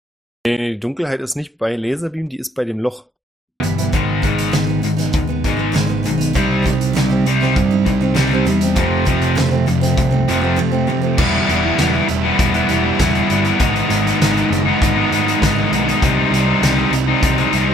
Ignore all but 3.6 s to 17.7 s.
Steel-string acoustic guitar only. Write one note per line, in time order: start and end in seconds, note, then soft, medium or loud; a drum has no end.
3.63 3.91 E3 medium
3.63 3.80 G3 medium
3.63 3.78 B3 medium
3.63 3.77 E4 medium
3.78 3.92 G3 medium
3.78 3.92 B3 medium
3.78 3.91 E4 medium
3.92 4.50 G#2 medium
3.92 4.21 D#3 loud
3.92 4.22 G#3 medium
3.92 4.23 B3 medium
3.92 4.24 D#4 medium
4.22 4.52 D#3 medium
4.22 4.52 G#3 medium
4.22 4.53 B3 medium
4.22 4.54 D#4 medium
4.52 4.98 G#2 medium
4.52 4.81 D#3 medium
4.52 4.69 G#3 medium
4.52 4.68 B3 medium
4.52 4.66 D#4 medium
4.67 4.82 G#3 medium
4.67 4.82 B3 medium
4.67 4.83 D#4 medium
4.82 muted steel-string acoustic guitar stroke soft
4.97 5.29 G#3 medium
4.97 5.28 B3 medium
4.97 5.26 D#4 medium
5.27 5.59 G#3 medium
5.27 5.58 B3 medium
5.27 5.55 D#4 medium
5.57 5.72 G#3 medium
5.57 5.73 B3 medium
5.57 5.74 D#4 medium
5.72 6.18 G#2 medium
5.72 6.02 D#3 medium
5.72 5.89 G#3 loud
5.72 5.88 B3 loud
5.72 5.86 D#4 loud
5.87 6.03 G#3 medium
5.87 6.03 B3 medium
5.87 6.04 D#4 medium
6.03 6.32 D#3 medium
6.03 6.20 G#3 medium
6.03 6.18 B3 medium
6.03 6.16 D#4 medium
6.18 6.33 G#3 medium
6.18 6.33 B3 medium
6.18 6.32 D#4 medium
6.33 6.61 C3 medium
6.33 6.63 G3 medium
6.33 6.65 C4 loud
6.33 6.65 D#4 loud
6.63 6.92 C3 medium
6.63 6.93 G3 medium
6.63 6.95 C4 medium
6.63 6.95 D#4 medium
6.93 7.25 C3 medium
6.93 7.11 G3 medium
6.93 7.11 C4 loud
6.93 7.08 D#4 loud
7.09 7.25 G3 medium
7.09 7.26 C4 medium
7.09 7.26 D#4 medium
7.26 muted steel-string acoustic guitar stroke soft
7.41 7.73 G3 medium
7.41 7.71 C4 medium
7.41 7.69 D#4 medium
7.71 8.02 G3 medium
7.71 8.01 C4 medium
7.71 7.99 D#4 medium
8.01 8.15 G3 medium
8.01 8.16 C4 medium
8.01 8.17 D#4 medium
8.15 8.44 C3 medium
8.15 8.33 G3 medium
8.15 8.32 C4 loud
8.15 8.30 D#4 loud
8.31 8.46 G3 medium
8.31 8.47 C4 medium
8.31 8.47 D#4 medium
8.45 8.74 C3 medium
8.45 8.63 G3 medium
8.45 8.61 C4 medium
8.45 8.60 D#4 medium
8.61 8.76 G3 medium
8.61 8.76 C4 medium
8.61 8.75 D#4 medium
8.76 9.34 F2 loud
8.76 9.04 C3 medium
8.76 9.05 F3 loud
8.76 9.07 A3 loud
8.76 9.07 C4 loud
9.05 9.35 C3 medium
9.05 9.36 F3 medium
9.05 9.36 A3 medium
9.05 9.37 C4 medium
9.35 9.82 F2 medium
9.35 9.65 C3 medium
9.35 9.53 F3 loud
9.35 9.52 A3 medium
9.35 9.50 C4 loud
9.51 9.65 F3 medium
9.51 9.66 A3 medium
9.51 9.66 C4 medium
9.66 muted steel-string acoustic guitar stroke soft
9.81 10.13 F3 medium
9.81 10.11 A3 medium
9.81 10.09 C4 medium
10.11 10.43 F3 medium
10.11 10.42 A3 medium
10.11 10.40 C4 medium
10.41 10.57 F3 medium
10.41 10.58 A3 medium
10.41 10.58 C4 medium
10.56 11.03 F2 loud
10.56 10.86 C3 loud
10.56 10.73 F3 loud
10.56 10.72 A3 loud
10.56 10.70 C4 loud
10.71 10.87 F3 medium
10.71 10.88 A3 medium
10.71 10.89 C4 medium
10.87 11.16 C3 medium
10.87 11.03 F3 medium
10.87 11.02 A3 medium
10.87 11.00 C4 medium
11.02 11.17 F3 medium
11.02 11.17 A3 medium
11.02 11.16 C4 medium